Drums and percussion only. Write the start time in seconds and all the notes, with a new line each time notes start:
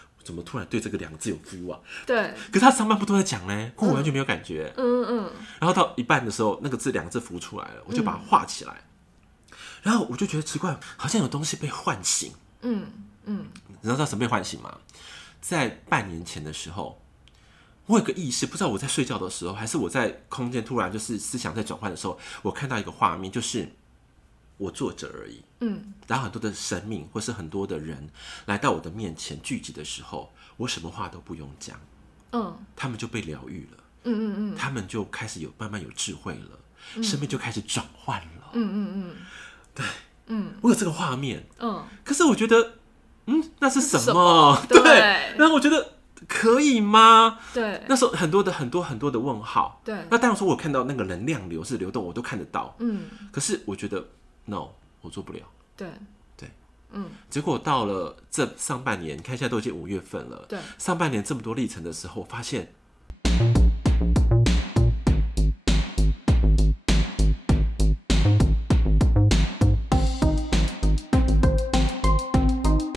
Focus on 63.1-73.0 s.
63.25 snare, closed hi-hat
63.55 kick, closed hi-hat
63.86 kick, closed hi-hat
64.16 kick, closed hi-hat
64.46 snare, closed hi-hat
64.76 kick, closed hi-hat
65.07 kick, closed hi-hat
65.37 closed hi-hat
65.68 snare, closed hi-hat
65.98 closed hi-hat
66.28 kick, closed hi-hat
66.58 closed hi-hat
66.88 snare, closed hi-hat
67.19 closed hi-hat
67.49 kick, closed hi-hat
67.80 closed hi-hat
68.10 snare, closed hi-hat
68.40 kick, closed hi-hat
68.70 kick, closed hi-hat
69.01 kick, closed hi-hat
69.31 snare, closed hi-hat
69.61 kick, closed hi-hat
69.92 kick, closed hi-hat, crash
70.07 closed hi-hat
70.22 kick, closed hi-hat
70.38 closed hi-hat
70.53 snare, closed hi-hat
70.68 closed hi-hat
70.83 closed hi-hat
70.98 closed hi-hat
71.13 kick, closed hi-hat
71.28 closed hi-hat
71.43 kick, closed hi-hat
71.58 closed hi-hat
71.74 snare, closed hi-hat
71.89 closed hi-hat
72.04 closed hi-hat
72.19 closed hi-hat
72.34 kick, closed hi-hat
72.49 closed hi-hat
72.65 closed hi-hat
72.80 closed hi-hat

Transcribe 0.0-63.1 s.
怎么突然对这个两个字有 feel 啊？对，可是他上半部都在讲呢，我完全没有感觉。嗯嗯，然后到一半的时候，那个字两个字浮出来了，我就把它画起来，然后我就觉得奇怪，好像有东西被唤醒。嗯。嗯，你知道什么被唤醒吗？在半年前的时候，我有个意识，不知道我在睡觉的时候，还是我在空间突然就是思想在转换的时候，我看到一个画面，就是我坐着而已。嗯，然后很多的生命或是很多的人来到我的面前聚集的时候，我什么话都不用讲，嗯，他们就被疗愈了。嗯嗯嗯，他们就开始有慢慢有智慧了，嗯、生命就开始转换了。嗯嗯嗯，对，嗯，我有这个画面。嗯，可是我觉得。嗯，那是什么？对，对，然后我觉得可以吗？对，那时候很多的很多很多的问号。对，那当然说，我看到那个能量流是流动，我都看得到。嗯，可是我觉得，no，我做不了。对，对，嗯。结果到了这上半年，你看现在都已经五月份了。对，上半年这么多历程的时候，我发现